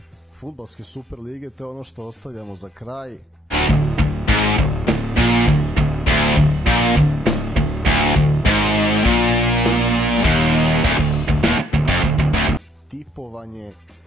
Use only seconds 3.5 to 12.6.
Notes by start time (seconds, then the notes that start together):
Already playing: D1 D2
3.68 D1 D2, kick, ride
3.99 D1 D2, kick, ride
4.28 G#1 G#2, kick, ride
4.58 D1 D2, kick, ride
4.87 D1 D2, snare, ride
5.16 A#1 A#2, kick, ride
5.47 D1 D2, kick, ride
5.76 D1 D2, kick, ride
6.07 D1 D2, kick, crash
6.37 D1 D2, kick, ride
6.66 A#1 A#2, kick, ride
6.96 D1 D2, kick, ride
7.26 D1 D2, snare, ride
7.56 D1 D2, kick, ride
7.86 D1 D2, kick, ride
8.16 D1 D2, kick, ride
8.45 G#1 G#2, kick, ride
8.76 ride
9.05 A#1 A#2, kick, ride
9.35 ride
9.66 snare, ride
9.96 ride
10.25 D#1 D#2, kick, ride
10.55 ride
10.84 D1 D2, kick, crash
10.99 D1 D2, kick
11.29 D1 D2, kick
11.44 D#1 D#2, snare, crash
11.59 muted distorted electric guitar stroke, muted fingered electric bass stroke
11.73 D1 D2, kick
11.88 F1 F2, kick
12.03 D1 D2, kick, crash
12.18 D1 D2, kick
12.33 D1 D2, kick
12.48 D1 D2, kick